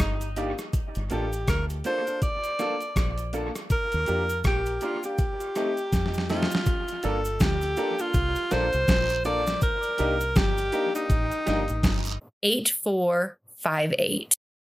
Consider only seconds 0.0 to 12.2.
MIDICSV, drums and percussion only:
0, 0, Header, 1, 2, 480
1, 0, Start_track
1, 0, Key_signature, -2, "minor"
1, 0, Tempo, 739827
1, 476, Time_signature, 4, 2, 24, 8
1, 7919, End_track
2, 0, Start_track
2, 0, Title_t, "Drums"
2, 0, Note_on_c, 9, 37, 108
2, 0, Note_on_c, 9, 42, 76
2, 0, Note_on_c, 9, 69, 70
2, 62, Note_off_c, 9, 42, 0
2, 63, Note_off_c, 9, 69, 0
2, 65, Note_off_c, 9, 37, 0
2, 136, Note_on_c, 9, 42, 60
2, 137, Note_on_c, 9, 69, 59
2, 201, Note_off_c, 9, 42, 0
2, 202, Note_off_c, 9, 69, 0
2, 236, Note_on_c, 9, 42, 75
2, 238, Note_on_c, 9, 69, 49
2, 301, Note_off_c, 9, 42, 0
2, 303, Note_off_c, 9, 69, 0
2, 379, Note_on_c, 9, 69, 72
2, 381, Note_on_c, 9, 37, 62
2, 381, Note_on_c, 9, 42, 54
2, 444, Note_off_c, 9, 69, 0
2, 445, Note_off_c, 9, 42, 0
2, 446, Note_off_c, 9, 37, 0
2, 476, Note_on_c, 9, 36, 106
2, 476, Note_on_c, 9, 42, 85
2, 476, Note_on_c, 9, 69, 68
2, 541, Note_off_c, 9, 36, 0
2, 541, Note_off_c, 9, 42, 0
2, 541, Note_off_c, 9, 69, 0
2, 617, Note_on_c, 9, 42, 59
2, 617, Note_on_c, 9, 69, 49
2, 682, Note_off_c, 9, 42, 0
2, 682, Note_off_c, 9, 69, 0
2, 712, Note_on_c, 9, 42, 71
2, 718, Note_on_c, 9, 69, 54
2, 777, Note_off_c, 9, 42, 0
2, 783, Note_off_c, 9, 69, 0
2, 861, Note_on_c, 9, 69, 71
2, 862, Note_on_c, 9, 42, 48
2, 926, Note_off_c, 9, 69, 0
2, 927, Note_off_c, 9, 42, 0
2, 957, Note_on_c, 9, 42, 88
2, 959, Note_on_c, 9, 36, 109
2, 959, Note_on_c, 9, 69, 68
2, 961, Note_on_c, 9, 37, 116
2, 1022, Note_off_c, 9, 42, 0
2, 1023, Note_off_c, 9, 36, 0
2, 1024, Note_off_c, 9, 69, 0
2, 1026, Note_off_c, 9, 37, 0
2, 1102, Note_on_c, 9, 69, 52
2, 1104, Note_on_c, 9, 42, 56
2, 1167, Note_off_c, 9, 69, 0
2, 1169, Note_off_c, 9, 42, 0
2, 1195, Note_on_c, 9, 42, 76
2, 1199, Note_on_c, 9, 69, 47
2, 1260, Note_off_c, 9, 42, 0
2, 1264, Note_off_c, 9, 69, 0
2, 1344, Note_on_c, 9, 42, 49
2, 1344, Note_on_c, 9, 69, 71
2, 1409, Note_off_c, 9, 42, 0
2, 1409, Note_off_c, 9, 69, 0
2, 1438, Note_on_c, 9, 42, 84
2, 1440, Note_on_c, 9, 36, 108
2, 1441, Note_on_c, 9, 69, 62
2, 1503, Note_off_c, 9, 42, 0
2, 1505, Note_off_c, 9, 36, 0
2, 1505, Note_off_c, 9, 69, 0
2, 1581, Note_on_c, 9, 42, 54
2, 1584, Note_on_c, 9, 69, 51
2, 1645, Note_off_c, 9, 42, 0
2, 1648, Note_off_c, 9, 69, 0
2, 1680, Note_on_c, 9, 42, 68
2, 1683, Note_on_c, 9, 37, 70
2, 1683, Note_on_c, 9, 69, 55
2, 1745, Note_off_c, 9, 42, 0
2, 1748, Note_off_c, 9, 37, 0
2, 1748, Note_off_c, 9, 69, 0
2, 1820, Note_on_c, 9, 42, 47
2, 1825, Note_on_c, 9, 69, 57
2, 1885, Note_off_c, 9, 42, 0
2, 1890, Note_off_c, 9, 69, 0
2, 1920, Note_on_c, 9, 36, 104
2, 1923, Note_on_c, 9, 42, 75
2, 1925, Note_on_c, 9, 69, 77
2, 1926, Note_on_c, 9, 37, 108
2, 1985, Note_off_c, 9, 36, 0
2, 1988, Note_off_c, 9, 42, 0
2, 1990, Note_off_c, 9, 69, 0
2, 1991, Note_off_c, 9, 37, 0
2, 2061, Note_on_c, 9, 42, 58
2, 2065, Note_on_c, 9, 69, 59
2, 2125, Note_off_c, 9, 42, 0
2, 2130, Note_off_c, 9, 69, 0
2, 2160, Note_on_c, 9, 42, 73
2, 2165, Note_on_c, 9, 69, 46
2, 2225, Note_off_c, 9, 42, 0
2, 2229, Note_off_c, 9, 69, 0
2, 2306, Note_on_c, 9, 37, 65
2, 2306, Note_on_c, 9, 42, 58
2, 2307, Note_on_c, 9, 69, 74
2, 2371, Note_off_c, 9, 37, 0
2, 2371, Note_off_c, 9, 42, 0
2, 2372, Note_off_c, 9, 69, 0
2, 2401, Note_on_c, 9, 42, 79
2, 2401, Note_on_c, 9, 69, 68
2, 2402, Note_on_c, 9, 36, 117
2, 2466, Note_off_c, 9, 42, 0
2, 2466, Note_off_c, 9, 69, 0
2, 2467, Note_off_c, 9, 36, 0
2, 2543, Note_on_c, 9, 42, 60
2, 2545, Note_on_c, 9, 69, 50
2, 2607, Note_off_c, 9, 42, 0
2, 2610, Note_off_c, 9, 69, 0
2, 2636, Note_on_c, 9, 42, 71
2, 2642, Note_on_c, 9, 69, 54
2, 2701, Note_off_c, 9, 42, 0
2, 2707, Note_off_c, 9, 69, 0
2, 2786, Note_on_c, 9, 69, 73
2, 2787, Note_on_c, 9, 42, 47
2, 2851, Note_off_c, 9, 69, 0
2, 2852, Note_off_c, 9, 42, 0
2, 2882, Note_on_c, 9, 42, 84
2, 2882, Note_on_c, 9, 69, 71
2, 2884, Note_on_c, 9, 36, 101
2, 2887, Note_on_c, 9, 37, 116
2, 2947, Note_off_c, 9, 42, 0
2, 2947, Note_off_c, 9, 69, 0
2, 2949, Note_off_c, 9, 36, 0
2, 2952, Note_off_c, 9, 37, 0
2, 3023, Note_on_c, 9, 69, 51
2, 3029, Note_on_c, 9, 42, 61
2, 3088, Note_off_c, 9, 69, 0
2, 3093, Note_off_c, 9, 42, 0
2, 3120, Note_on_c, 9, 42, 73
2, 3121, Note_on_c, 9, 69, 44
2, 3185, Note_off_c, 9, 42, 0
2, 3185, Note_off_c, 9, 69, 0
2, 3264, Note_on_c, 9, 69, 72
2, 3268, Note_on_c, 9, 42, 49
2, 3329, Note_off_c, 9, 69, 0
2, 3333, Note_off_c, 9, 42, 0
2, 3361, Note_on_c, 9, 69, 63
2, 3364, Note_on_c, 9, 42, 86
2, 3365, Note_on_c, 9, 36, 115
2, 3426, Note_off_c, 9, 69, 0
2, 3429, Note_off_c, 9, 42, 0
2, 3430, Note_off_c, 9, 36, 0
2, 3506, Note_on_c, 9, 42, 54
2, 3506, Note_on_c, 9, 69, 51
2, 3571, Note_off_c, 9, 42, 0
2, 3571, Note_off_c, 9, 69, 0
2, 3604, Note_on_c, 9, 42, 68
2, 3605, Note_on_c, 9, 69, 53
2, 3607, Note_on_c, 9, 37, 70
2, 3669, Note_off_c, 9, 42, 0
2, 3670, Note_off_c, 9, 69, 0
2, 3672, Note_off_c, 9, 37, 0
2, 3745, Note_on_c, 9, 42, 48
2, 3748, Note_on_c, 9, 69, 56
2, 3809, Note_off_c, 9, 42, 0
2, 3813, Note_off_c, 9, 69, 0
2, 3844, Note_on_c, 9, 36, 104
2, 3845, Note_on_c, 9, 69, 77
2, 3848, Note_on_c, 9, 42, 71
2, 3850, Note_on_c, 9, 38, 56
2, 3909, Note_off_c, 9, 36, 0
2, 3910, Note_off_c, 9, 69, 0
2, 3913, Note_off_c, 9, 42, 0
2, 3915, Note_off_c, 9, 38, 0
2, 3930, Note_on_c, 9, 38, 53
2, 3982, Note_on_c, 9, 69, 54
2, 3986, Note_on_c, 9, 42, 57
2, 3995, Note_off_c, 9, 38, 0
2, 4009, Note_on_c, 9, 38, 72
2, 4047, Note_off_c, 9, 69, 0
2, 4051, Note_off_c, 9, 42, 0
2, 4074, Note_off_c, 9, 38, 0
2, 4084, Note_on_c, 9, 69, 45
2, 4085, Note_on_c, 9, 46, 72
2, 4089, Note_on_c, 9, 38, 74
2, 4149, Note_off_c, 9, 46, 0
2, 4149, Note_off_c, 9, 69, 0
2, 4154, Note_off_c, 9, 38, 0
2, 4169, Note_on_c, 9, 38, 95
2, 4225, Note_on_c, 9, 69, 75
2, 4230, Note_on_c, 9, 42, 56
2, 4234, Note_off_c, 9, 38, 0
2, 4248, Note_on_c, 9, 38, 97
2, 4290, Note_off_c, 9, 69, 0
2, 4294, Note_off_c, 9, 42, 0
2, 4313, Note_off_c, 9, 38, 0
2, 4320, Note_on_c, 9, 69, 67
2, 4324, Note_on_c, 9, 36, 116
2, 4325, Note_on_c, 9, 42, 89
2, 4385, Note_off_c, 9, 69, 0
2, 4389, Note_off_c, 9, 36, 0
2, 4390, Note_off_c, 9, 42, 0
2, 4463, Note_on_c, 9, 69, 51
2, 4467, Note_on_c, 9, 42, 62
2, 4528, Note_off_c, 9, 69, 0
2, 4532, Note_off_c, 9, 42, 0
2, 4560, Note_on_c, 9, 42, 76
2, 4561, Note_on_c, 9, 69, 57
2, 4625, Note_off_c, 9, 42, 0
2, 4625, Note_off_c, 9, 69, 0
2, 4704, Note_on_c, 9, 69, 80
2, 4709, Note_on_c, 9, 42, 52
2, 4768, Note_off_c, 9, 69, 0
2, 4774, Note_off_c, 9, 42, 0
2, 4800, Note_on_c, 9, 69, 75
2, 4802, Note_on_c, 9, 42, 91
2, 4804, Note_on_c, 9, 36, 114
2, 4807, Note_on_c, 9, 38, 127
2, 4865, Note_off_c, 9, 69, 0
2, 4867, Note_off_c, 9, 42, 0
2, 4869, Note_off_c, 9, 36, 0
2, 4872, Note_off_c, 9, 38, 0
2, 4941, Note_on_c, 9, 69, 59
2, 4950, Note_on_c, 9, 42, 67
2, 5005, Note_off_c, 9, 69, 0
2, 5015, Note_off_c, 9, 42, 0
2, 5039, Note_on_c, 9, 69, 49
2, 5041, Note_on_c, 9, 42, 81
2, 5103, Note_off_c, 9, 69, 0
2, 5106, Note_off_c, 9, 42, 0
2, 5183, Note_on_c, 9, 69, 73
2, 5188, Note_on_c, 9, 42, 53
2, 5248, Note_off_c, 9, 69, 0
2, 5252, Note_off_c, 9, 42, 0
2, 5279, Note_on_c, 9, 69, 68
2, 5283, Note_on_c, 9, 36, 125
2, 5283, Note_on_c, 9, 42, 93
2, 5344, Note_off_c, 9, 69, 0
2, 5348, Note_off_c, 9, 36, 0
2, 5348, Note_off_c, 9, 42, 0
2, 5421, Note_on_c, 9, 69, 55
2, 5425, Note_on_c, 9, 42, 57
2, 5486, Note_off_c, 9, 69, 0
2, 5489, Note_off_c, 9, 42, 0
2, 5521, Note_on_c, 9, 69, 62
2, 5522, Note_on_c, 9, 42, 71
2, 5524, Note_on_c, 9, 38, 69
2, 5586, Note_off_c, 9, 42, 0
2, 5586, Note_off_c, 9, 69, 0
2, 5589, Note_off_c, 9, 38, 0
2, 5662, Note_on_c, 9, 42, 49
2, 5664, Note_on_c, 9, 69, 60
2, 5727, Note_off_c, 9, 42, 0
2, 5728, Note_off_c, 9, 69, 0
2, 5761, Note_on_c, 9, 69, 81
2, 5761, Note_on_c, 9, 74, 74
2, 5762, Note_on_c, 9, 36, 109
2, 5765, Note_on_c, 9, 42, 82
2, 5767, Note_on_c, 9, 38, 113
2, 5826, Note_off_c, 9, 69, 0
2, 5826, Note_off_c, 9, 74, 0
2, 5827, Note_off_c, 9, 36, 0
2, 5830, Note_off_c, 9, 42, 0
2, 5832, Note_off_c, 9, 38, 0
2, 5900, Note_on_c, 9, 69, 58
2, 5902, Note_on_c, 9, 42, 62
2, 5965, Note_off_c, 9, 69, 0
2, 5967, Note_off_c, 9, 42, 0
2, 5998, Note_on_c, 9, 69, 51
2, 6003, Note_on_c, 9, 42, 75
2, 6063, Note_off_c, 9, 69, 0
2, 6068, Note_off_c, 9, 42, 0
2, 6143, Note_on_c, 9, 69, 74
2, 6147, Note_on_c, 9, 42, 63
2, 6148, Note_on_c, 9, 38, 72
2, 6208, Note_off_c, 9, 69, 0
2, 6212, Note_off_c, 9, 42, 0
2, 6213, Note_off_c, 9, 38, 0
2, 6237, Note_on_c, 9, 69, 73
2, 6242, Note_on_c, 9, 36, 116
2, 6242, Note_on_c, 9, 42, 90
2, 6302, Note_off_c, 9, 69, 0
2, 6306, Note_off_c, 9, 36, 0
2, 6307, Note_off_c, 9, 42, 0
2, 6376, Note_on_c, 9, 69, 51
2, 6382, Note_on_c, 9, 42, 60
2, 6441, Note_off_c, 9, 69, 0
2, 6447, Note_off_c, 9, 42, 0
2, 6476, Note_on_c, 9, 42, 78
2, 6478, Note_on_c, 9, 69, 55
2, 6540, Note_off_c, 9, 42, 0
2, 6543, Note_off_c, 9, 69, 0
2, 6623, Note_on_c, 9, 42, 51
2, 6623, Note_on_c, 9, 69, 82
2, 6688, Note_off_c, 9, 42, 0
2, 6688, Note_off_c, 9, 69, 0
2, 6719, Note_on_c, 9, 42, 95
2, 6719, Note_on_c, 9, 69, 77
2, 6721, Note_on_c, 9, 36, 121
2, 6723, Note_on_c, 9, 38, 127
2, 6784, Note_off_c, 9, 42, 0
2, 6784, Note_off_c, 9, 69, 0
2, 6786, Note_off_c, 9, 36, 0
2, 6788, Note_off_c, 9, 38, 0
2, 6862, Note_on_c, 9, 69, 55
2, 6867, Note_on_c, 9, 42, 69
2, 6927, Note_off_c, 9, 69, 0
2, 6932, Note_off_c, 9, 42, 0
2, 6957, Note_on_c, 9, 42, 85
2, 6960, Note_on_c, 9, 69, 50
2, 7022, Note_off_c, 9, 42, 0
2, 7025, Note_off_c, 9, 69, 0
2, 7105, Note_on_c, 9, 42, 49
2, 7105, Note_on_c, 9, 69, 78
2, 7170, Note_off_c, 9, 42, 0
2, 7170, Note_off_c, 9, 69, 0
2, 7200, Note_on_c, 9, 36, 124
2, 7200, Note_on_c, 9, 42, 94
2, 7202, Note_on_c, 9, 69, 64
2, 7265, Note_off_c, 9, 36, 0
2, 7265, Note_off_c, 9, 42, 0
2, 7266, Note_off_c, 9, 69, 0
2, 7341, Note_on_c, 9, 42, 59
2, 7342, Note_on_c, 9, 69, 57
2, 7406, Note_off_c, 9, 42, 0
2, 7407, Note_off_c, 9, 69, 0
2, 7440, Note_on_c, 9, 42, 74
2, 7441, Note_on_c, 9, 69, 60
2, 7442, Note_on_c, 9, 38, 68
2, 7504, Note_off_c, 9, 42, 0
2, 7506, Note_off_c, 9, 69, 0
2, 7507, Note_off_c, 9, 38, 0
2, 7578, Note_on_c, 9, 42, 50
2, 7583, Note_on_c, 9, 69, 62
2, 7643, Note_off_c, 9, 42, 0
2, 7648, Note_off_c, 9, 69, 0
2, 7677, Note_on_c, 9, 36, 117
2, 7680, Note_on_c, 9, 42, 80
2, 7680, Note_on_c, 9, 69, 78
2, 7680, Note_on_c, 9, 74, 81
2, 7682, Note_on_c, 9, 38, 114
2, 7742, Note_off_c, 9, 36, 0
2, 7745, Note_off_c, 9, 42, 0
2, 7745, Note_off_c, 9, 69, 0
2, 7745, Note_off_c, 9, 74, 0
2, 7747, Note_off_c, 9, 38, 0
2, 7817, Note_on_c, 9, 42, 66
2, 7820, Note_on_c, 9, 69, 62
2, 7882, Note_off_c, 9, 42, 0
2, 7885, Note_off_c, 9, 69, 0
2, 7919, End_track
0, 0, End_of_file